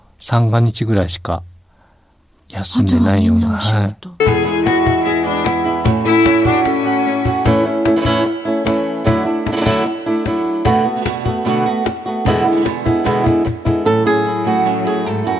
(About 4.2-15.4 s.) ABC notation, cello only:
X:1
M:4/4
L:1/8
Q:1/4=150
K:A
V:1 name="Cello"
G2 F2 E D E z | z E2 D C4 | z8 | z8 |
z8 | z8 | F,8 |]